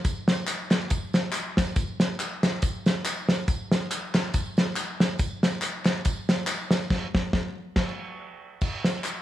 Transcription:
0.05 kick, closed hi-hat, tambourine
0.28 snare, closed hi-hat, tambourine
0.47 clap, closed hi-hat, tambourine
0.71 snare, clap, closed hi-hat, tambourine
0.90 kick, closed hi-hat, tambourine
1.13 snare, closed hi-hat, tambourine
1.32 clap, closed hi-hat, tambourine
1.57 kick, snare, closed hi-hat, tambourine
1.76 kick, closed hi-hat, tambourine
2.00 snare, closed hi-hat, tambourine
2.20 clap, closed hi-hat, tambourine
2.43 snare, clap, closed hi-hat, tambourine
2.62 kick, closed hi-hat, tambourine
2.86 snare, closed hi-hat, tambourine
3.05 clap, closed hi-hat, tambourine
3.29 snare, closed hi-hat, tambourine
3.48 kick, closed hi-hat, tambourine
3.72 snare, closed hi-hat, tambourine
3.91 clap, closed hi-hat, tambourine
4.14 snare, clap, closed hi-hat, tambourine
4.34 kick, closed hi-hat, tambourine
4.57 snare, closed hi-hat, tambourine
4.76 clap, closed hi-hat, tambourine
5.00 snare, closed hi-hat, tambourine
5.19 kick, closed hi-hat, tambourine
5.43 snare, closed hi-hat, tambourine
5.62 clap, closed hi-hat, tambourine
5.85 snare, clap, closed hi-hat, tambourine
6.05 kick, closed hi-hat, tambourine
6.29 snare, closed hi-hat, tambourine
6.47 clap, closed hi-hat, tambourine
6.71 snare, closed hi-hat, tambourine
6.90 kick, snare, crash
7.15 kick, snare
7.33 kick, snare
7.76 kick, snare, crash
8.61 kick, crash, tambourine
8.85 snare, closed hi-hat, tambourine
9.04 clap, closed hi-hat, tambourine

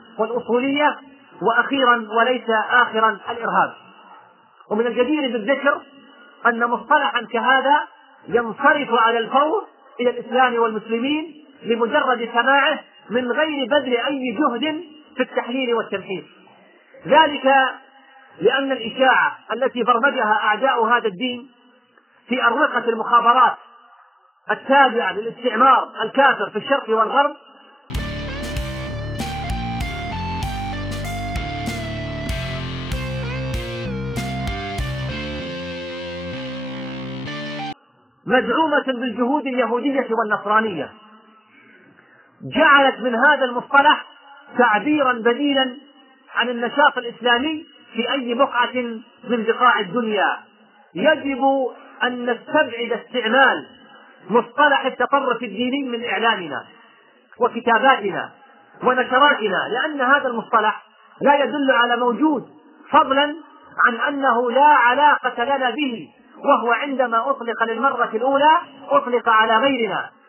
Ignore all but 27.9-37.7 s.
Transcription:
27.93 D1 D2 A2 D3, kick, open hi-hat
27.99 D5
28.29 D5
28.42 snare
28.56 C2 C3 G3 C4, kick, open hi-hat
28.87 D1 D2 A2
29.18 D1 D2 A2 D3 G5, snare, open hi-hat
29.44 F5
29.49 A#1 A#2 F3 A#3 G5, kick
29.79 D1 D2 A2 D3 F5, kick, open hi-hat
30.11 F1 F2 C3 F3 A5
30.42 G1 G2 D3 G3 G5, kick, open hi-hat
30.73 D5
30.91 snare
31.05 F5, open hi-hat
31.35 D1 D2 A2 D3 F5, kick
31.66 E5, snare, open hi-hat
32.29 F1 F2 C3 F3, kick, open hi-hat
32.92 C2 C3 G3 C4 C5, kick, open hi-hat
33.24 C5
33.53 A#2 A#3 F4 A#4, kick, open hi-hat
33.85 C2 C3 G3
33.92 A#4
34.15 C2 C3 G3 C4 F5, snare, open hi-hat
34.47 G2 G3 D4 G4 F5, kick
34.78 C2 C3 G3 C4 D5, kick, open hi-hat
35.09 D2 D3 A3 D4 C5
35.39 F3 C4 F4
36.32 C3 G3 C4
37.25 D3 A3 D4 D5
37.59 G5

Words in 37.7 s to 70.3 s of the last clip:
مدعومة بالجهود اليهودية والنصرانية. جعلت من هذا المصطلح تعبيرا بديلا عن النشاط الإسلامي في أي بقعة من بقاع الدنيا. يجب أن نستبعد استعمال مصطلح التطرف الديني من إعلامنا وكتاباتنا ونشراتنا لأن هذا المصطلح لا يدل على موجود فضلا عن أنه لا علاقة لنا به وهو عندما أطلق للمرة الأولى أطلق على غيرنا.